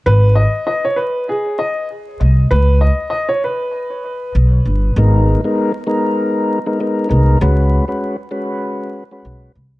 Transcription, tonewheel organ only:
X:1
M:4/4
L:1/16
Q:"Swing 16ths" 1/4=98
K:G#m
V:1 name="Tonewheel organ"
z16 | z16 | [G,B,DA]3 [G,B,DA]2 z [G,B,DA]4- [G,B,DA] [G,B,DA] [G,B,DA]2 [G,B,DA]2 | [G,CFB]3 [G,CFB]2 z [G,CFB]4- [G,CFB] [G,CFB]3 z2 |]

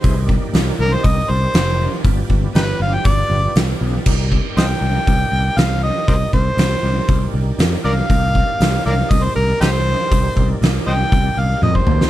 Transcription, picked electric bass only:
X:1
M:4/4
L:1/8
Q:1/4=119
K:Cm
V:1 name="Picked electric bass" clef=bass
C,,2 C,, C,, C,, C,, F,,,2 | G,,, G,,, G,,, G,,, G,,, G,,, C,, =B,,, | C,,2 C,, C,, C,, C,, C,,2 | C,, C,, C,, C,, C,, C,, F,, C,, |
C,,2 C,, C,, C,, C,, C,,2 | C,, C,, C,, C,, C,, C,, F,, E,, |]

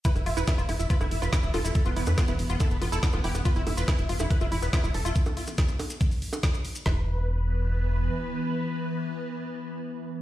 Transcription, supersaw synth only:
X:1
M:4/4
L:1/16
Q:1/4=141
K:C
V:1 name="Supersaw synth"
B E E B E E z E B E E B E E A E | A B, B, B B, B, z B, A B, B, A B, B, G B, | B E E B E E z E B E E B E E A E | z16 |
B16- | B16 |]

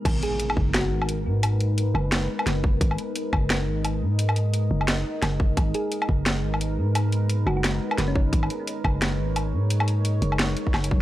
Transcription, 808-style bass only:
X:1
M:4/4
L:1/8
Q:"Swing 16ths" 1/4=174
K:G#m
V:1 name="808-style bass" clef=bass
G,,, z2 F,,,2 G,,,2 G,,- | G,,3 F,,,2 z F,,,2 | G,,, z2 F,,,2 G,,,2 G,,- | G,,3 F,,,2 z F,,,2 |
G,,, z2 F,,,2 G,,,2 G,,- | G,,3 F,,,2 z F,,,2 | G,,, z2 F,,,2 G,,,2 G,,- | G,,3 F,,,2 z F,,,2 |]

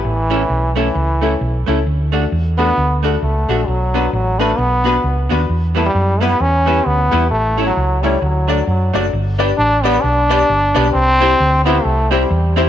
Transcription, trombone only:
X:1
M:4/4
L:1/16
Q:"Swing" 1/4=132
K:D
V:1 name="Trombone"
E,6 E,8 z2 | z6 B,4 z2 A,4 | F,4 F,2 A,2 B,6 z2 | z2 A, G,3 B,2 C4 B,4 |
A,3 F,3 G,2 F,4 F,3 z | z4 D2 B,2 D8 | =C6 B,2 A,2 G,4 z2 |]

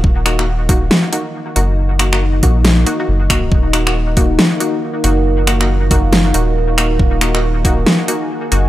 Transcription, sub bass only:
X:1
M:4/4
L:1/8
Q:"Swing 16ths" 1/4=138
K:Ebm
V:1 name="Sub bass" clef=bass
E,,,4 z3 G,,,- | G,,,3 B,,,2 z G,,,2 | E,,,4 z3 G,,,- | G,,,3 G,,,2 E,,,3 |
E,,,4 z3 G,,, |]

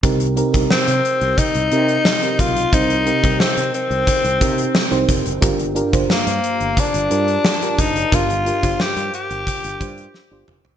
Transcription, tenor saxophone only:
X:1
M:4/4
L:1/8
Q:1/4=89
K:Cm
V:1 name="Tenor saxophone"
z2 C2 E3 F | E2 C C4 z | z2 B,2 D3 E | F2 G G4 z |]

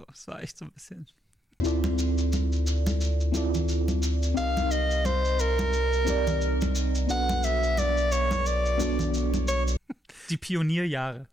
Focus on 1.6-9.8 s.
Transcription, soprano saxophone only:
X:1
M:4/4
L:1/8
Q:"Swing 16ths" 1/4=88
K:Clyd
V:1 name="Soprano saxophone"
z8 | =f _e c _B4 z | f e d ^c d2 z c |]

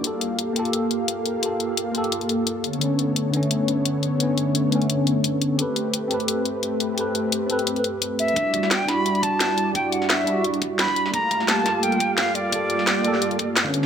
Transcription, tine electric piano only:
X:1
M:4/4
L:1/16
Q:"Swing 16ths" 1/4=173
K:G
V:1 name="Tine electric piano"
[_B,=FGA]6 [B,FGA]8- [B,FGA]2 | [_B,=FGA]6 [B,FGA]8 z2 | [D,A,B,^C]6 [D,A,B,C]8- [D,A,B,C]2 | [D,A,B,^C]6 [D,A,B,C]8- [D,A,B,C]2 |
[CGAB]6 [CGAB]8- [CGAB]2 | [CGAB]6 [CGAB]8- [CGAB]2 | [G,DEF]6 [G,DEF]8- [G,DEF]2 | [G,DEF]6 [G,DEF]8- [G,DEF]2 |
[A,_B,=FG]6 [B,FGA]8- [B,FGA]2 | [_B,=FGA]6 [B,FGA]6- [B,FGA] [D,A,=B,^C]3 |]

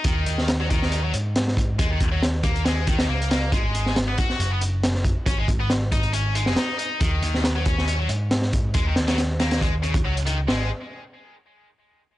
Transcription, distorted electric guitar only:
X:1
M:4/4
L:1/16
Q:"Swing 16ths" 1/4=138
K:D#phr
V:1 name="Distorted electric guitar" clef=bass
D,4 z F, D,3 F, z6 | G, D, z F, z2 A,2 G,2 D,2 A,2 A,2 | G,4 z B, F3 B, z6 | C G, z B, z2 D2 C2 G,2 D2 D2 |
D,4 z F, C3 F, z6 | G, D, z F, z2 A,2 G, z C, z F, z D, z | G,2 z12 z2 |]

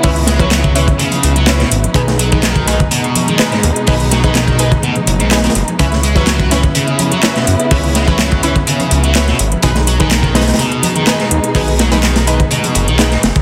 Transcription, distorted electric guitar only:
X:1
M:4/4
L:1/16
Q:1/4=125
K:Bmix
V:1 name="Distorted electric guitar" clef=bass
C, z G, F,3 E, z C,3 F,2 B,, z2 | B,, z F, D,3 D, z B,,3 D,2 G,, z2 | B,, z F, D,3 D, z B,, z2 G,, z D, z2 | C, z G, F,3 E, z C,3 F,2 B,, z2 |
C, z G, F,3 E, z C,3 F,2 B,, z2 | B,, z F, D,3 D, z B,,3 D,2 G,, z2 | B,, z F, D,3 D, z B,,3 D,2 G,, z2 |]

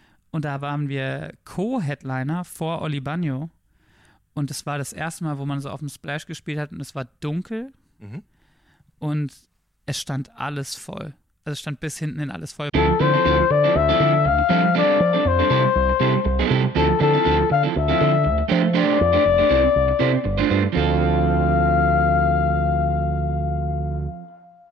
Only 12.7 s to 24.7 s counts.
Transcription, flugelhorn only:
X:1
M:4/4
L:1/8
Q:"Swing 16ths" 1/4=120
K:Dm
V:1 name="Flugelhorn"
A c2 d e2 f2 | d2 c4- c z | A A2 f e3 z | d6- d z |
f8- | f8 |]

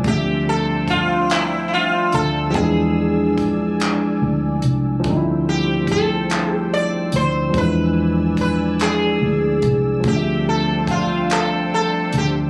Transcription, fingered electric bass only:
X:1
M:6/8
L:1/8
Q:3/8=48
K:Dm
V:1 name="Fingered electric bass" clef=bass
D,,4- D,, D,, | E,,4 D,, C,, | D,,4- D,, D,, | E,,4 D,, C,, |
D,,4- D,, D,, |]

